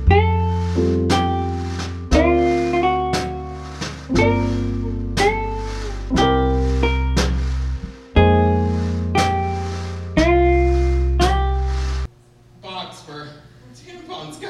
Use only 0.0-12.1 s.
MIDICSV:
0, 0, Header, 1, 6, 480
1, 0, Start_track
1, 0, Key_signature, -4, "minor"
1, 0, Tempo, 1016949
1, 31, Time_signature, 4, 2, 24, 8
1, 2431, Tempo, 1006711
1, 5723, End_track
2, 0, Start_track
2, 0, Title_t, "Hollow-body jazz guitar"
2, 0, Program_c, 0, 26
2, 50, Note_on_c, 0, 69, 82
2, 525, Note_off_c, 0, 69, 0
2, 527, Note_on_c, 0, 67, 66
2, 1012, Note_off_c, 0, 67, 0
2, 1014, Note_on_c, 0, 65, 68
2, 1284, Note_off_c, 0, 65, 0
2, 1290, Note_on_c, 0, 65, 41
2, 1322, Note_off_c, 0, 65, 0
2, 1336, Note_on_c, 0, 66, 63
2, 1783, Note_off_c, 0, 66, 0
2, 1976, Note_on_c, 0, 70, 83
2, 2297, Note_off_c, 0, 70, 0
2, 2297, Note_on_c, 0, 69, 83
2, 2452, Note_off_c, 0, 69, 0
2, 2454, Note_on_c, 0, 69, 69
2, 2788, Note_off_c, 0, 69, 0
2, 2788, Note_on_c, 0, 67, 69
2, 2920, Note_off_c, 0, 67, 0
2, 2922, Note_on_c, 0, 67, 70
2, 3231, Note_off_c, 0, 67, 0
2, 3233, Note_on_c, 0, 70, 76
2, 3688, Note_off_c, 0, 70, 0
2, 3868, Note_on_c, 0, 68, 90
2, 4336, Note_off_c, 0, 68, 0
2, 4338, Note_on_c, 0, 67, 74
2, 4823, Note_off_c, 0, 67, 0
2, 4825, Note_on_c, 0, 65, 76
2, 5312, Note_off_c, 0, 65, 0
2, 5313, Note_on_c, 0, 67, 59
2, 5723, Note_off_c, 0, 67, 0
2, 5723, End_track
3, 0, Start_track
3, 0, Title_t, "Grand piano"
3, 0, Program_c, 1, 0
3, 0, Control_c, 1, 64, 127
3, 37, Control_c, 1, 64, 0
3, 123, Control_c, 1, 64, 127
3, 354, Note_on_c, 1, 55, 36
3, 356, Note_on_c, 1, 60, 34
3, 360, Note_on_c, 1, 65, 31
3, 362, Note_on_c, 1, 69, 44
3, 989, Note_off_c, 1, 60, 0
3, 996, Note_on_c, 1, 60, 46
3, 999, Note_off_c, 1, 55, 0
3, 1002, Note_off_c, 1, 65, 0
3, 1003, Note_off_c, 1, 69, 0
3, 1003, Control_c, 1, 64, 0
3, 1003, Note_on_c, 1, 77, 39
3, 1009, Note_on_c, 1, 70, 40
3, 1016, Note_on_c, 1, 74, 51
3, 1099, Control_c, 1, 64, 127
3, 1925, Note_off_c, 1, 60, 0
3, 1932, Note_on_c, 1, 60, 40
3, 1952, Note_on_c, 1, 65, 33
3, 1958, Note_off_c, 1, 77, 0
3, 1960, Control_c, 1, 64, 0
3, 1961, Note_off_c, 1, 70, 0
3, 1965, Note_off_c, 1, 74, 0
3, 1966, Note_on_c, 1, 58, 31
3, 1989, Note_on_c, 1, 74, 43
3, 2054, Control_c, 1, 64, 127
3, 2878, Note_off_c, 1, 60, 0
3, 2885, Note_on_c, 1, 60, 47
3, 2901, Note_on_c, 1, 64, 42
3, 2906, Note_off_c, 1, 65, 0
3, 2913, Note_off_c, 1, 58, 0
3, 2913, Control_c, 1, 64, 0
3, 2919, Note_on_c, 1, 67, 43
3, 2925, Note_off_c, 1, 74, 0
3, 2937, Note_on_c, 1, 70, 52
3, 2995, Control_c, 1, 64, 127
3, 3853, Note_off_c, 1, 60, 0
3, 3861, Note_off_c, 1, 64, 0
3, 3862, Note_on_c, 1, 58, 43
3, 3867, Note_on_c, 1, 63, 35
3, 3869, Note_on_c, 1, 72, 46
3, 3870, Note_off_c, 1, 67, 0
3, 3871, Control_c, 1, 64, 0
3, 3871, Note_on_c, 1, 56, 39
3, 3879, Note_off_c, 1, 70, 0
3, 3949, Control_c, 1, 64, 127
3, 5723, Note_off_c, 1, 56, 0
3, 5723, Note_off_c, 1, 58, 0
3, 5723, Note_off_c, 1, 63, 0
3, 5723, Note_off_c, 1, 72, 0
3, 5723, End_track
4, 0, Start_track
4, 0, Title_t, "Upright bass"
4, 0, Program_c, 2, 32
4, 32, Note_on_c, 2, 41, 70
4, 978, Note_off_c, 2, 41, 0
4, 998, Note_on_c, 2, 38, 60
4, 1937, Note_off_c, 2, 38, 0
4, 1954, Note_on_c, 2, 31, 64
4, 2889, Note_off_c, 2, 31, 0
4, 2905, Note_on_c, 2, 36, 61
4, 3680, Note_off_c, 2, 36, 0
4, 3868, Note_on_c, 2, 41, 71
4, 4808, Note_off_c, 2, 41, 0
4, 4823, Note_on_c, 2, 36, 68
4, 5723, Note_off_c, 2, 36, 0
4, 5723, End_track
5, 0, Start_track
5, 0, Title_t, "Muted upright bass strokes"
5, 3707, Note_on_c, 9, 29, 31
5, 3755, Note_off_c, 9, 29, 0
5, 5723, End_track
6, 0, Start_track
6, 0, Title_t, "Drums"
6, 35, Note_on_c, 9, 25, 29
6, 517, Note_off_c, 9, 25, 0
6, 517, Note_on_c, 9, 25, 32
6, 517, Note_on_c, 9, 38, 39
6, 517, Note_on_c, 9, 44, 43
6, 564, Note_off_c, 9, 38, 0
6, 564, Note_off_c, 9, 44, 0
6, 843, Note_on_c, 9, 38, 20
6, 890, Note_off_c, 9, 38, 0
6, 997, Note_off_c, 9, 25, 0
6, 997, Note_on_c, 9, 25, 32
6, 997, Note_on_c, 9, 38, 24
6, 1044, Note_off_c, 9, 38, 0
6, 1477, Note_off_c, 9, 25, 0
6, 1477, Note_on_c, 9, 25, 35
6, 1477, Note_on_c, 9, 38, 40
6, 1477, Note_on_c, 9, 44, 47
6, 1524, Note_off_c, 9, 38, 0
6, 1524, Note_off_c, 9, 44, 0
6, 1798, Note_on_c, 9, 38, 23
6, 1845, Note_off_c, 9, 38, 0
6, 1959, Note_off_c, 9, 25, 0
6, 1959, Note_on_c, 9, 25, 26
6, 1959, Note_on_c, 9, 38, 22
6, 2006, Note_off_c, 9, 38, 0
6, 2439, Note_off_c, 9, 25, 0
6, 2439, Note_on_c, 9, 25, 34
6, 2439, Note_on_c, 9, 38, 40
6, 2439, Note_on_c, 9, 44, 47
6, 2487, Note_off_c, 9, 38, 0
6, 2487, Note_off_c, 9, 44, 0
6, 2912, Note_off_c, 9, 25, 0
6, 2912, Note_on_c, 9, 25, 27
6, 2912, Note_on_c, 9, 38, 25
6, 2960, Note_off_c, 9, 38, 0
6, 3391, Note_off_c, 9, 25, 0
6, 3391, Note_on_c, 9, 25, 33
6, 3391, Note_on_c, 9, 38, 39
6, 3391, Note_on_c, 9, 44, 46
6, 3439, Note_off_c, 9, 38, 0
6, 3439, Note_off_c, 9, 44, 0
6, 3868, Note_off_c, 9, 25, 0
6, 3868, Note_on_c, 9, 25, 26
6, 4349, Note_off_c, 9, 25, 0
6, 4349, Note_on_c, 9, 25, 38
6, 4349, Note_on_c, 9, 38, 41
6, 4349, Note_on_c, 9, 44, 51
6, 4397, Note_off_c, 9, 38, 0
6, 4397, Note_off_c, 9, 44, 0
6, 4828, Note_off_c, 9, 25, 0
6, 4828, Note_on_c, 9, 25, 31
6, 4828, Note_on_c, 9, 38, 24
6, 4876, Note_off_c, 9, 38, 0
6, 5319, Note_off_c, 9, 25, 0
6, 5319, Note_on_c, 9, 25, 33
6, 5319, Note_on_c, 9, 38, 38
6, 5319, Note_on_c, 9, 44, 50
6, 5367, Note_off_c, 9, 38, 0
6, 5367, Note_off_c, 9, 44, 0
6, 5723, Note_off_c, 9, 25, 0
6, 5723, End_track
0, 0, End_of_file